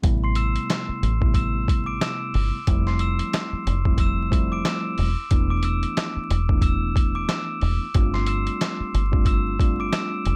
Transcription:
0.02 0.56 A1 loud
0.02 1.10 C3 loud
0.02 1.10 G3 medium
0.02 1.10 A3 medium
0.02 1.11 B3 medium
0.02 1.11 E4 loud
0.02 kick loud
0.02 closed hi-hat medium
0.24 0.36 C6 medium
0.24 0.36 C7 medium
0.35 1.31 E6 medium
0.35 1.32 E7 medium
0.35 closed hi-hat medium
0.56 closed hi-hat medium
0.70 snare loud
0.70 closed hi-hat medium
0.89 muted fingered electric bass stroke medium
1.03 1.98 A1 medium
1.03 closed hi-hat medium
1.20 2.57 C3 loud
1.20 2.57 G3 medium
1.20 2.57 A3 medium
1.20 2.57 B3 medium
1.20 2.57 E4 loud
1.20 kick medium
1.34 1.84 E6 medium
1.34 1.84 E7 medium
1.34 kick loud
1.34 closed hi-hat medium
1.68 kick loud
1.68 closed hi-hat medium
1.86 1.99 D6 medium
1.86 2.00 D7 medium
2.01 2.31 E6 medium
2.01 2.32 E7 medium
2.01 snare loud
2.01 closed hi-hat medium
2.34 2.50 G1 medium
2.34 open hi-hat soft
2.67 3.20 F1 loud
2.67 3.75 F3 loud
2.67 3.75 G3 medium
2.67 3.75 A3 medium
2.67 3.75 C4 medium
2.67 3.75 E4 loud
2.67 kick loud
2.67 closed hi-hat medium
2.87 2.99 C6 medium
2.87 3.00 C7 medium
2.87 snare soft
2.99 3.95 E6 medium
2.99 3.96 E7 medium
2.99 closed hi-hat medium
3.19 closed hi-hat medium
3.33 snare loud
3.33 closed hi-hat medium
3.53 muted fingered electric bass stroke soft
3.67 4.61 F1 loud
3.67 closed hi-hat medium
3.85 4.29 F3 loud
3.85 4.29 G3 medium
3.85 4.29 A3 medium
3.85 4.29 C4 medium
3.85 4.29 E4 loud
3.85 kick medium
3.98 4.48 E6 medium
3.98 4.49 E7 medium
3.98 kick loud
3.98 closed hi-hat loud
4.31 5.09 F3 loud
4.31 5.09 G3 medium
4.31 5.09 A3 medium
4.31 5.09 C4 medium
4.31 5.09 E4 loud
4.31 kick loud
4.31 closed hi-hat medium
4.52 4.64 D6 medium
4.52 4.65 D7 medium
4.65 4.95 E6 medium
4.65 4.96 E7 medium
4.65 snare loud
4.65 closed hi-hat medium
4.98 5.13 E1 medium
4.98 open hi-hat soft
5.31 5.84 E1 loud
5.31 6.38 E3 medium
5.31 6.38 A3 medium
5.31 6.39 B3 medium
5.31 6.39 D4 medium
5.31 6.39 E4 loud
5.31 kick loud
5.31 closed hi-hat medium
5.50 5.63 D6 medium
5.50 5.63 D7 medium
5.63 6.59 E6 medium
5.63 6.60 E7 medium
5.63 closed hi-hat medium
5.83 closed hi-hat medium
5.97 snare loud
5.97 closed hi-hat medium
6.16 muted fingered electric bass stroke soft
6.30 7.25 E1 medium
6.30 closed hi-hat medium
6.49 7.85 E3 loud
6.49 7.85 A3 medium
6.49 7.85 B3 medium
6.49 7.85 D4 medium
6.49 7.85 E4 loud
6.49 kick medium
6.61 7.11 E6 medium
6.61 7.12 E7 medium
6.61 kick medium
6.61 closed hi-hat loud
6.96 kick loud
6.96 closed hi-hat medium
7.15 7.28 D6 medium
7.15 7.28 D7 medium
7.29 7.58 E6 medium
7.29 7.59 E7 medium
7.29 snare loud
7.29 closed hi-hat medium
7.61 7.77 E1 loud
7.61 open hi-hat soft
7.94 8.48 G1 loud
7.94 9.02 G3 loud
7.94 9.02 A3 medium
7.94 9.02 C4 medium
7.94 9.02 D4 medium
7.94 9.03 F4 loud
7.94 kick loud
7.94 closed hi-hat medium
8.14 8.26 C6 medium
8.14 8.27 C7 medium
8.14 snare soft
8.26 9.23 E6 medium
8.26 9.23 E7 medium
8.26 closed hi-hat medium
8.47 closed hi-hat medium
8.61 snare loud
8.61 closed hi-hat medium
8.80 muted fingered electric bass stroke soft
8.94 9.89 G1 loud
8.94 closed hi-hat medium
9.11 9.56 G3 loud
9.11 9.56 A3 medium
9.11 9.56 C4 medium
9.11 9.56 D4 loud
9.11 9.56 F4 loud
9.11 kick medium
9.25 9.75 E6 medium
9.25 9.76 E7 medium
9.25 kick loud
9.25 closed hi-hat medium
9.60 10.36 G3 medium
9.60 10.36 A3 medium
9.60 10.36 C4 medium
9.60 10.36 D4 medium
9.60 10.36 F4 loud
9.60 kick loud
9.60 closed hi-hat medium
9.80 9.92 D6 medium
9.80 9.92 D7 medium
9.92 10.22 E6 medium
9.92 10.23 E7 medium
9.92 snare loud
9.92 closed hi-hat medium
10.25 10.36 F1 loud
10.25 closed hi-hat medium

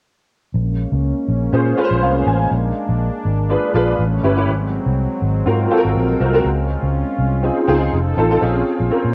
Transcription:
0.54 0.84 A#1 loud
0.54 3.95 G#3 medium
0.54 3.95 A#3 medium
0.54 2.49 C#4 medium
0.92 1.12 C#2 medium
1.28 1.48 A#1 medium
1.52 1.72 A#2 medium
1.52 1.72 C#4 medium
1.52 1.72 F4 medium
1.52 1.72 G#4 medium
1.52 1.72 C5 medium
1.77 2.16 C#4 medium
1.77 2.16 F4 medium
1.77 2.16 G#4 medium
1.77 1.84 B4 medium
1.84 2.19 C5 loud
1.90 2.02 A#1 medium
2.02 2.21 C2 medium
2.02 2.25 F5 medium
2.26 2.46 A1 medium
2.26 2.73 G#5 medium
2.51 2.71 A#1 medium
2.51 3.97 D4 medium
2.89 3.08 A#1 medium
3.25 3.55 G#1 medium
3.49 3.69 D4 medium
3.49 3.69 F4 medium
3.49 3.69 G#4 medium
3.49 3.69 B4 medium
3.74 3.94 A#1 medium
3.74 3.99 D4 medium
3.74 3.99 F4 medium
3.74 3.99 G#4 medium
3.74 3.99 B4 loud
3.99 4.18 A1 medium
3.99 4.48 G3 medium
3.99 4.48 A3 medium
3.99 4.48 C#4 medium
4.23 4.48 G1 medium
4.23 4.33 C#4 medium
4.23 4.34 E4 medium
4.23 4.34 G4 medium
4.23 4.34 B4 medium
4.37 4.48 C#4 medium
4.37 4.48 E4 medium
4.37 4.48 G4 medium
4.37 4.48 B4 medium
4.48 4.78 G#1 loud
4.48 6.43 F#3 medium
4.48 7.89 G#3 medium
4.48 8.38 C4 medium
4.86 5.06 C2 medium
5.22 5.41 G#1 medium
5.46 5.66 G#2 loud
5.46 5.65 C4 medium
5.46 5.66 F4 medium
5.46 5.66 F#4 medium
5.46 5.66 A#4 medium
5.70 6.09 C4 medium
5.70 6.10 F4 medium
5.70 6.10 F#4 medium
5.70 5.78 A4 medium
5.77 6.13 A#4 loud
5.85 5.93 G#1 medium
5.95 6.15 A#1 medium
6.20 6.40 C2 medium
6.20 6.30 C4 medium
6.20 6.30 F4 medium
6.20 6.31 F#4 medium
6.20 6.31 A#4 medium
6.33 6.45 C4 medium
6.33 6.45 F4 medium
6.33 6.45 F#4 medium
6.33 6.45 A#4 loud
6.44 6.75 C#2 medium
6.44 7.91 C#4 medium
6.44 7.91 F4 medium
6.82 7.02 C#2 medium
7.18 7.49 C2 medium
7.43 7.62 C4 medium
7.43 7.63 D#4 medium
7.43 7.63 F4 medium
7.43 7.63 G#4 medium
7.67 7.87 C#2 medium
7.67 7.92 C4 medium
7.67 7.92 D#4 medium
7.67 7.93 F4 medium
7.67 7.93 G#4 loud
7.92 8.12 F1 medium
7.92 8.41 F3 medium
7.92 8.41 D#4 medium
7.92 8.41 A4 medium
8.17 8.37 A1 medium
8.17 8.27 C4 medium
8.17 8.27 D#4 medium
8.17 8.28 F4 medium
8.17 8.28 A4 medium
8.30 8.39 C4 medium
8.30 8.42 D#4 medium
8.30 8.40 F4 medium
8.30 8.42 A4 medium
8.41 8.61 A#1 medium
8.41 8.80 C4 medium
8.41 8.80 C#4 medium
8.41 8.81 F4 medium
8.41 8.81 G#4 medium
8.80 8.89 A#1 medium
8.90 9.14 C4 medium
8.90 9.14 C#4 medium
8.90 9.14 F4 medium
8.90 9.14 A#4 medium
8.90 muted fingered electric bass stroke soft
9.05 9.13 A#2 medium

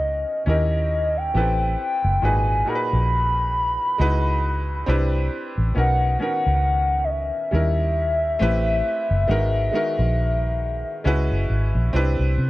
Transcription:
0.00 0.24 C#2 medium
0.00 0.47 B3 medium
0.00 0.46 C#4 medium
0.00 0.47 D#4 medium
0.00 0.47 F#4 medium
0.00 0.48 A#4 medium
0.00 0.43 D#5 medium
0.46 1.31 D#2 medium
0.46 1.22 C#4 medium
0.46 1.22 D#4 medium
0.46 1.22 E4 medium
0.46 1.23 G4 medium
0.46 1.23 A#4 medium
0.46 1.19 D#5 medium
1.17 1.79 G5 loud
1.34 1.75 A1 loud
1.34 1.41 B3 medium
1.34 2.10 E4 medium
1.34 2.11 G4 medium
1.34 2.11 A4 medium
1.34 2.11 B4 medium
1.40 2.13 C4 medium
1.80 2.25 G5 loud
2.04 2.21 F#1 medium
2.22 2.63 G#1 loud
2.22 2.60 A#2 medium
2.22 2.60 D#4 medium
2.22 2.61 F#4 medium
2.22 2.61 G#4 medium
2.22 2.61 B4 medium
2.22 2.70 G#5 loud
2.66 3.98 A#2 medium
2.66 3.98 D#4 medium
2.66 3.99 F#4 medium
2.66 4.00 G#4 medium
2.66 2.75 A#4 medium
2.66 5.32 B5 loud
2.75 4.00 B4 medium
2.93 3.77 A#1 medium
3.98 4.83 C#2 loud
3.98 4.74 G#3 medium
3.98 4.75 D#4 medium
3.98 4.75 E4 medium
3.98 4.75 F#4 medium
3.98 4.76 B4 loud
4.86 5.28 C2 medium
4.86 5.62 C4 medium
4.86 5.63 D4 medium
4.86 5.63 E4 medium
4.86 5.64 G4 medium
4.86 5.64 B4 loud
5.58 5.74 A1 medium
5.75 6.16 B1 medium
5.75 6.13 B3 medium
5.75 6.13 C#4 medium
5.75 6.14 D#4 medium
5.75 6.14 F#4 medium
5.75 6.14 A#4 medium
5.75 6.18 F#5 loud
6.19 7.52 D#3 medium
6.19 7.51 B3 medium
6.19 7.51 C#4 medium
6.19 7.53 F#4 medium
6.19 7.53 A#4 medium
6.19 7.06 F#5 loud
6.46 7.30 C#2 medium
7.04 7.11 D#5 medium
7.10 11.94 E5 loud
7.51 8.37 D#2 loud
7.51 8.27 G3 medium
7.51 8.28 C#4 medium
7.51 8.28 D#4 medium
7.51 8.28 E4 medium
7.51 8.29 A#4 medium
8.39 8.81 A1 loud
8.39 9.15 A3 medium
8.39 9.16 C4 medium
8.39 9.16 E4 medium
8.39 9.16 G4 medium
8.39 9.17 B4 loud
9.11 9.27 F#1 medium
9.28 9.69 G#1 loud
9.28 9.66 D#3 medium
9.28 9.66 G#3 medium
9.28 9.66 B3 medium
9.28 9.67 F#4 medium
9.28 9.67 A#4 loud
9.72 11.05 D#3 medium
9.72 11.03 G#3 medium
9.72 11.05 B3 medium
9.72 11.05 F#4 medium
9.72 11.06 A#4 loud
9.99 10.83 A#1 loud
11.04 11.28 C#2 loud
11.04 11.80 G#3 medium
11.04 11.80 C#4 medium
11.04 11.81 E4 medium
11.04 11.81 F#4 medium
11.04 11.82 B4 loud
11.31 11.48 F#1 medium
11.50 11.72 G#1 medium
11.75 11.91 A#1 loud
11.93 12.17 C2 medium
11.93 12.49 C4 medium
11.93 12.49 D4 medium
11.93 12.49 E4 medium
11.93 12.49 G4 medium
11.93 12.49 B4 loud
12.19 12.36 C2 medium
12.38 12.49 C3 medium

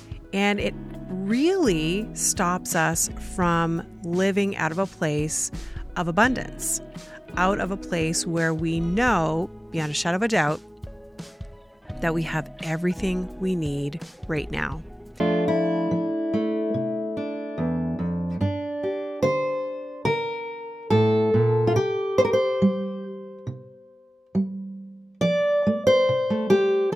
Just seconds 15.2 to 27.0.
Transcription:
15.20 15.84 F2 medium
15.20 15.90 F3 soft
15.20 16.32 A3 soft
15.20 17.16 D4 soft
15.20 15.48 F4 medium
15.48 17.97 E4 medium
15.91 16.65 F3 medium
16.34 18.35 A3 soft
16.74 17.48 C3 medium
17.17 18.36 D4 soft
17.58 17.98 E2 medium
17.99 18.40 F2 medium
18.41 19.15 G2 medium
18.41 21.67 D4 medium
18.83 19.22 G4 soft
19.23 19.98 D3 medium
19.23 20.05 C5 loud
20.05 20.82 D3 medium
20.05 20.90 A#4 loud
20.90 21.33 A2 medium
20.90 21.75 A4 medium
21.34 21.76 A#2 medium
21.67 21.75 F4 medium
21.76 22.52 C3 medium
21.76 23.03 G4 medium
22.18 22.24 C5 medium
22.25 22.32 A#4 medium
22.33 25.21 C5 medium
22.62 23.38 G3 medium
23.47 24.26 C3 medium
24.35 25.14 G3 medium
25.21 25.99 F3 medium
25.21 25.86 D5 loud
25.67 26.29 A3 medium
25.87 26.96 C5 loud
26.09 26.83 C3 medium
26.30 26.50 A3 soft
26.50 26.96 A3 medium
26.50 26.91 G4 medium
26.92 26.96 F3 medium
26.92 26.96 A4 medium

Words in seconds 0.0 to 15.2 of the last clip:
And it really stops us from living out of a place of abundance, out of a place where we know, beyond a shadow of a doubt, that we have everything we need right now